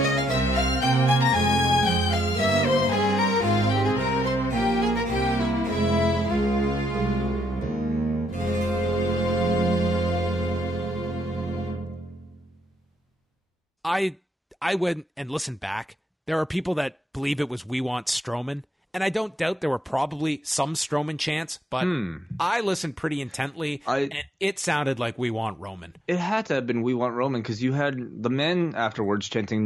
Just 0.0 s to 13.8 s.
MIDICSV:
0, 0, Header, 1, 8, 480
1, 0, Start_track
1, 0, Key_signature, -4, "minor"
1, 0, Tempo, 525394
1, 1231, Time_signature, 4, 2, 24, 8
1, 3642, Tempo, 559701
1, 4602, Tempo, 601202
1, 5562, Tempo, 657174
1, 6522, Tempo, 710900
1, 7002, Tempo, 725514
1, 10598, End_track
2, 0, Start_track
2, 0, Title_t, "Violin section"
2, 0, Program_c, 0, 48
2, 31, Note_on_c, 0, 87, 112
2, 81, Note_off_c, 0, 87, 0
2, 161, Note_on_c, 0, 89, 96
2, 209, Note_off_c, 0, 89, 0
2, 272, Note_on_c, 0, 88, 112
2, 345, Note_off_c, 0, 88, 0
2, 507, Note_on_c, 0, 89, 115
2, 746, Note_off_c, 0, 89, 0
2, 747, Note_on_c, 0, 91, 121
2, 820, Note_off_c, 0, 91, 0
2, 982, Note_on_c, 0, 92, 102
2, 1104, Note_off_c, 0, 92, 0
2, 1117, Note_on_c, 0, 94, 119
2, 1231, Note_off_c, 0, 94, 0
2, 1231, Note_on_c, 0, 92, 121
2, 1698, Note_off_c, 0, 92, 0
2, 1712, Note_on_c, 0, 91, 109
2, 1946, Note_on_c, 0, 89, 106
2, 1950, Note_off_c, 0, 91, 0
2, 2185, Note_on_c, 0, 88, 112
2, 2186, Note_off_c, 0, 89, 0
2, 2426, Note_off_c, 0, 88, 0
2, 2426, Note_on_c, 0, 84, 113
2, 2660, Note_on_c, 0, 80, 112
2, 2662, Note_off_c, 0, 84, 0
2, 2905, Note_off_c, 0, 80, 0
2, 2907, Note_on_c, 0, 82, 109
2, 3145, Note_off_c, 0, 82, 0
2, 3157, Note_on_c, 0, 77, 115
2, 3394, Note_off_c, 0, 77, 0
2, 3399, Note_on_c, 0, 79, 102
2, 3521, Note_off_c, 0, 79, 0
2, 3525, Note_on_c, 0, 80, 78
2, 3573, Note_off_c, 0, 80, 0
2, 3646, Note_on_c, 0, 82, 94
2, 3715, Note_off_c, 0, 82, 0
2, 3876, Note_on_c, 0, 84, 94
2, 3944, Note_off_c, 0, 84, 0
2, 4113, Note_on_c, 0, 79, 97
2, 4350, Note_off_c, 0, 79, 0
2, 4354, Note_on_c, 0, 80, 104
2, 4403, Note_off_c, 0, 80, 0
2, 4486, Note_on_c, 0, 82, 88
2, 4534, Note_off_c, 0, 82, 0
2, 4606, Note_on_c, 0, 79, 100
2, 4834, Note_off_c, 0, 79, 0
2, 4839, Note_on_c, 0, 76, 88
2, 4903, Note_off_c, 0, 76, 0
2, 5075, Note_on_c, 0, 76, 105
2, 5554, Note_off_c, 0, 76, 0
2, 5565, Note_on_c, 0, 77, 81
2, 6523, Note_off_c, 0, 77, 0
2, 7000, Note_on_c, 0, 77, 98
2, 9198, Note_off_c, 0, 77, 0
2, 10598, End_track
3, 0, Start_track
3, 0, Title_t, "Violin"
3, 0, Program_c, 1, 40
3, 41, Note_on_c, 1, 75, 98
3, 162, Note_on_c, 1, 77, 99
3, 176, Note_off_c, 1, 75, 0
3, 270, Note_off_c, 1, 77, 0
3, 276, Note_on_c, 1, 76, 88
3, 349, Note_off_c, 1, 76, 0
3, 510, Note_on_c, 1, 77, 90
3, 584, Note_off_c, 1, 77, 0
3, 749, Note_on_c, 1, 79, 99
3, 822, Note_off_c, 1, 79, 0
3, 992, Note_on_c, 1, 80, 87
3, 1040, Note_off_c, 1, 80, 0
3, 1109, Note_on_c, 1, 82, 97
3, 1225, Note_on_c, 1, 80, 105
3, 1239, Note_off_c, 1, 82, 0
3, 1696, Note_off_c, 1, 80, 0
3, 1702, Note_on_c, 1, 79, 93
3, 1775, Note_off_c, 1, 79, 0
3, 1944, Note_on_c, 1, 77, 91
3, 2018, Note_off_c, 1, 77, 0
3, 2191, Note_on_c, 1, 76, 102
3, 2431, Note_on_c, 1, 72, 93
3, 2444, Note_off_c, 1, 76, 0
3, 2672, Note_on_c, 1, 68, 103
3, 2685, Note_off_c, 1, 72, 0
3, 2910, Note_on_c, 1, 70, 94
3, 2924, Note_off_c, 1, 68, 0
3, 3145, Note_on_c, 1, 65, 92
3, 3158, Note_off_c, 1, 70, 0
3, 3393, Note_off_c, 1, 65, 0
3, 3398, Note_on_c, 1, 67, 100
3, 3520, Note_on_c, 1, 68, 89
3, 3534, Note_off_c, 1, 67, 0
3, 3637, Note_off_c, 1, 68, 0
3, 3642, Note_on_c, 1, 70, 88
3, 3865, Note_off_c, 1, 70, 0
3, 3871, Note_on_c, 1, 72, 90
3, 3939, Note_off_c, 1, 72, 0
3, 4110, Note_on_c, 1, 67, 91
3, 4355, Note_on_c, 1, 68, 88
3, 4367, Note_off_c, 1, 67, 0
3, 4474, Note_off_c, 1, 68, 0
3, 4479, Note_on_c, 1, 70, 83
3, 4528, Note_off_c, 1, 70, 0
3, 4597, Note_on_c, 1, 67, 83
3, 4832, Note_on_c, 1, 64, 76
3, 4844, Note_off_c, 1, 67, 0
3, 5066, Note_off_c, 1, 64, 0
3, 5071, Note_on_c, 1, 64, 94
3, 5561, Note_on_c, 1, 65, 74
3, 5572, Note_off_c, 1, 64, 0
3, 6522, Note_off_c, 1, 65, 0
3, 7003, Note_on_c, 1, 72, 82
3, 9201, Note_off_c, 1, 72, 0
3, 10598, End_track
4, 0, Start_track
4, 0, Title_t, "Violin section"
4, 0, Program_c, 2, 48
4, 37, Note_on_c, 2, 75, 90
4, 159, Note_off_c, 2, 75, 0
4, 166, Note_on_c, 2, 77, 83
4, 213, Note_off_c, 2, 77, 0
4, 283, Note_on_c, 2, 76, 98
4, 516, Note_off_c, 2, 76, 0
4, 518, Note_on_c, 2, 77, 92
4, 753, Note_on_c, 2, 79, 100
4, 756, Note_off_c, 2, 77, 0
4, 987, Note_off_c, 2, 79, 0
4, 992, Note_on_c, 2, 80, 103
4, 1040, Note_off_c, 2, 80, 0
4, 1103, Note_on_c, 2, 82, 91
4, 1152, Note_off_c, 2, 82, 0
4, 1227, Note_on_c, 2, 80, 98
4, 1696, Note_off_c, 2, 80, 0
4, 1709, Note_on_c, 2, 79, 96
4, 1939, Note_on_c, 2, 77, 86
4, 1948, Note_off_c, 2, 79, 0
4, 2182, Note_off_c, 2, 77, 0
4, 2186, Note_on_c, 2, 76, 92
4, 2426, Note_off_c, 2, 76, 0
4, 2429, Note_on_c, 2, 72, 97
4, 2669, Note_off_c, 2, 72, 0
4, 2670, Note_on_c, 2, 68, 91
4, 2908, Note_on_c, 2, 70, 97
4, 2910, Note_off_c, 2, 68, 0
4, 3141, Note_on_c, 2, 65, 88
4, 3146, Note_off_c, 2, 70, 0
4, 3391, Note_off_c, 2, 65, 0
4, 3391, Note_on_c, 2, 67, 84
4, 3514, Note_on_c, 2, 68, 85
4, 3516, Note_off_c, 2, 67, 0
4, 3634, Note_on_c, 2, 70, 96
4, 3638, Note_off_c, 2, 68, 0
4, 3872, Note_off_c, 2, 70, 0
4, 3878, Note_on_c, 2, 72, 82
4, 4115, Note_off_c, 2, 72, 0
4, 4117, Note_on_c, 2, 67, 84
4, 4185, Note_off_c, 2, 67, 0
4, 4350, Note_on_c, 2, 68, 83
4, 4400, Note_off_c, 2, 68, 0
4, 4477, Note_on_c, 2, 70, 82
4, 4527, Note_off_c, 2, 70, 0
4, 4593, Note_on_c, 2, 67, 82
4, 4827, Note_off_c, 2, 67, 0
4, 4830, Note_on_c, 2, 64, 81
4, 5061, Note_off_c, 2, 64, 0
4, 5070, Note_on_c, 2, 64, 84
4, 5551, Note_off_c, 2, 64, 0
4, 5556, Note_on_c, 2, 65, 69
4, 6519, Note_off_c, 2, 65, 0
4, 6996, Note_on_c, 2, 65, 79
4, 9194, Note_off_c, 2, 65, 0
4, 10598, End_track
5, 0, Start_track
5, 0, Title_t, "Harpsichord"
5, 0, Program_c, 3, 6
5, 0, Note_on_c, 3, 49, 71
5, 0, Note_on_c, 3, 58, 62
5, 0, Note_on_c, 3, 61, 62
5, 0, Note_on_c, 3, 65, 60
5, 230, Note_off_c, 3, 58, 0
5, 237, Note_off_c, 3, 61, 0
5, 243, Note_off_c, 3, 49, 0
5, 244, Note_off_c, 3, 65, 0
5, 247, Note_on_c, 3, 60, 55
5, 259, Note_on_c, 3, 70, 61
5, 273, Note_on_c, 3, 48, 68
5, 716, Note_off_c, 3, 48, 0
5, 741, Note_off_c, 3, 60, 0
5, 752, Note_on_c, 3, 60, 88
5, 1188, Note_on_c, 3, 56, 62
5, 1191, Note_off_c, 3, 70, 0
5, 1192, Note_off_c, 3, 60, 0
5, 1201, Note_on_c, 3, 60, 58
5, 1215, Note_on_c, 3, 68, 63
5, 1230, Note_on_c, 3, 41, 64
5, 1671, Note_off_c, 3, 41, 0
5, 1707, Note_on_c, 3, 53, 78
5, 2136, Note_off_c, 3, 56, 0
5, 2143, Note_off_c, 3, 60, 0
5, 2143, Note_on_c, 3, 58, 63
5, 2150, Note_off_c, 3, 53, 0
5, 2150, Note_off_c, 3, 68, 0
5, 2158, Note_on_c, 3, 60, 58
5, 2169, Note_on_c, 3, 67, 57
5, 2184, Note_on_c, 3, 43, 63
5, 2629, Note_off_c, 3, 43, 0
5, 2666, Note_on_c, 3, 55, 83
5, 3100, Note_off_c, 3, 58, 0
5, 3107, Note_off_c, 3, 60, 0
5, 3110, Note_on_c, 3, 56, 58
5, 3113, Note_off_c, 3, 67, 0
5, 3114, Note_off_c, 3, 55, 0
5, 3123, Note_on_c, 3, 60, 61
5, 3135, Note_on_c, 3, 65, 60
5, 3149, Note_on_c, 3, 44, 65
5, 3605, Note_off_c, 3, 44, 0
5, 3641, Note_on_c, 3, 48, 69
5, 4066, Note_off_c, 3, 56, 0
5, 4072, Note_off_c, 3, 60, 0
5, 4078, Note_off_c, 3, 48, 0
5, 4078, Note_off_c, 3, 65, 0
5, 4086, Note_on_c, 3, 61, 51
5, 4099, Note_on_c, 3, 65, 56
5, 4113, Note_on_c, 3, 46, 57
5, 4559, Note_on_c, 3, 58, 72
5, 4568, Note_off_c, 3, 46, 0
5, 4571, Note_on_c, 3, 60, 68
5, 4574, Note_off_c, 3, 61, 0
5, 4580, Note_off_c, 3, 65, 0
5, 4586, Note_on_c, 3, 64, 69
5, 4596, Note_on_c, 3, 48, 70
5, 5031, Note_on_c, 3, 56, 54
5, 5033, Note_off_c, 3, 60, 0
5, 5039, Note_off_c, 3, 48, 0
5, 5039, Note_off_c, 3, 58, 0
5, 5043, Note_on_c, 3, 60, 53
5, 5052, Note_off_c, 3, 64, 0
5, 5069, Note_on_c, 3, 41, 55
5, 5526, Note_off_c, 3, 56, 0
5, 5528, Note_off_c, 3, 41, 0
5, 5532, Note_off_c, 3, 60, 0
5, 5556, Note_on_c, 3, 37, 64
5, 5998, Note_off_c, 3, 37, 0
5, 6027, Note_on_c, 3, 36, 61
5, 6491, Note_off_c, 3, 36, 0
5, 6516, Note_on_c, 3, 39, 72
5, 6972, Note_off_c, 3, 39, 0
5, 6999, Note_on_c, 3, 53, 61
5, 7045, Note_on_c, 3, 56, 57
5, 7091, Note_on_c, 3, 60, 66
5, 7137, Note_on_c, 3, 65, 63
5, 7184, Note_on_c, 3, 72, 59
5, 9197, Note_off_c, 3, 53, 0
5, 9243, Note_off_c, 3, 56, 0
5, 9289, Note_off_c, 3, 60, 0
5, 9335, Note_off_c, 3, 65, 0
5, 9382, Note_off_c, 3, 72, 0
5, 10598, End_track
6, 0, Start_track
6, 0, Title_t, "Viola section"
6, 0, Program_c, 4, 48
6, 0, Note_on_c, 4, 61, 90
6, 278, Note_off_c, 4, 61, 0
6, 281, Note_on_c, 4, 60, 84
6, 757, Note_off_c, 4, 60, 0
6, 758, Note_on_c, 4, 58, 91
6, 1232, Note_off_c, 4, 58, 0
6, 1232, Note_on_c, 4, 56, 96
6, 1454, Note_off_c, 4, 56, 0
6, 1465, Note_on_c, 4, 56, 81
6, 2171, Note_off_c, 4, 56, 0
6, 2184, Note_on_c, 4, 58, 78
6, 2656, Note_off_c, 4, 58, 0
6, 2660, Note_on_c, 4, 60, 84
6, 3136, Note_off_c, 4, 60, 0
6, 3147, Note_on_c, 4, 60, 90
6, 4093, Note_off_c, 4, 60, 0
6, 4112, Note_on_c, 4, 58, 80
6, 4592, Note_off_c, 4, 58, 0
6, 4601, Note_on_c, 4, 58, 78
6, 5064, Note_off_c, 4, 58, 0
6, 5069, Note_on_c, 4, 56, 85
6, 6815, Note_off_c, 4, 56, 0
6, 7002, Note_on_c, 4, 56, 81
6, 9200, Note_off_c, 4, 56, 0
6, 10598, End_track
7, 0, Start_track
7, 0, Title_t, "Cello section"
7, 0, Program_c, 5, 48
7, 0, Note_on_c, 5, 49, 90
7, 272, Note_off_c, 5, 49, 0
7, 282, Note_on_c, 5, 48, 90
7, 748, Note_off_c, 5, 48, 0
7, 757, Note_on_c, 5, 60, 85
7, 1222, Note_off_c, 5, 60, 0
7, 1232, Note_on_c, 5, 41, 94
7, 1698, Note_off_c, 5, 41, 0
7, 1706, Note_on_c, 5, 53, 82
7, 2182, Note_on_c, 5, 43, 89
7, 2186, Note_off_c, 5, 53, 0
7, 2655, Note_off_c, 5, 43, 0
7, 2665, Note_on_c, 5, 55, 81
7, 3141, Note_off_c, 5, 55, 0
7, 3148, Note_on_c, 5, 44, 88
7, 3631, Note_off_c, 5, 44, 0
7, 3643, Note_on_c, 5, 48, 75
7, 4105, Note_off_c, 5, 48, 0
7, 4112, Note_on_c, 5, 46, 83
7, 4602, Note_off_c, 5, 46, 0
7, 4602, Note_on_c, 5, 48, 74
7, 5064, Note_off_c, 5, 48, 0
7, 5077, Note_on_c, 5, 41, 72
7, 5554, Note_off_c, 5, 41, 0
7, 5565, Note_on_c, 5, 37, 79
7, 6022, Note_off_c, 5, 37, 0
7, 6030, Note_on_c, 5, 36, 73
7, 6512, Note_off_c, 5, 36, 0
7, 6523, Note_on_c, 5, 39, 73
7, 7001, Note_on_c, 5, 41, 81
7, 7002, Note_off_c, 5, 39, 0
7, 9199, Note_off_c, 5, 41, 0
7, 10598, End_track
8, 0, Start_track
8, 0, Title_t, "Double bass section"
8, 0, Program_c, 6, 48
8, 0, Note_on_c, 6, 37, 87
8, 272, Note_off_c, 6, 37, 0
8, 279, Note_on_c, 6, 36, 93
8, 746, Note_off_c, 6, 36, 0
8, 760, Note_on_c, 6, 48, 92
8, 1223, Note_off_c, 6, 48, 0
8, 1229, Note_on_c, 6, 29, 90
8, 1697, Note_off_c, 6, 29, 0
8, 1707, Note_on_c, 6, 41, 83
8, 2186, Note_on_c, 6, 31, 92
8, 2187, Note_off_c, 6, 41, 0
8, 2657, Note_off_c, 6, 31, 0
8, 2668, Note_on_c, 6, 43, 93
8, 3142, Note_off_c, 6, 43, 0
8, 3153, Note_on_c, 6, 32, 97
8, 3633, Note_off_c, 6, 32, 0
8, 3639, Note_on_c, 6, 36, 81
8, 4103, Note_off_c, 6, 36, 0
8, 4115, Note_on_c, 6, 34, 83
8, 4603, Note_off_c, 6, 34, 0
8, 4604, Note_on_c, 6, 36, 81
8, 5066, Note_off_c, 6, 36, 0
8, 5075, Note_on_c, 6, 29, 84
8, 5554, Note_off_c, 6, 29, 0
8, 5563, Note_on_c, 6, 37, 79
8, 6021, Note_off_c, 6, 37, 0
8, 6030, Note_on_c, 6, 36, 73
8, 6512, Note_off_c, 6, 36, 0
8, 6517, Note_on_c, 6, 39, 81
8, 7000, Note_off_c, 6, 39, 0
8, 7000, Note_on_c, 6, 29, 89
8, 9198, Note_off_c, 6, 29, 0
8, 10598, End_track
0, 0, End_of_file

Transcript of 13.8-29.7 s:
I I went and listened back. There are people that believe it was we want Strowman, and I don't doubt there were probably some Strowman chants, but hmm. I listened pretty intently I- and it sounded like we want Roman. It had to have been we want Roman because you had the men afterwards chanting,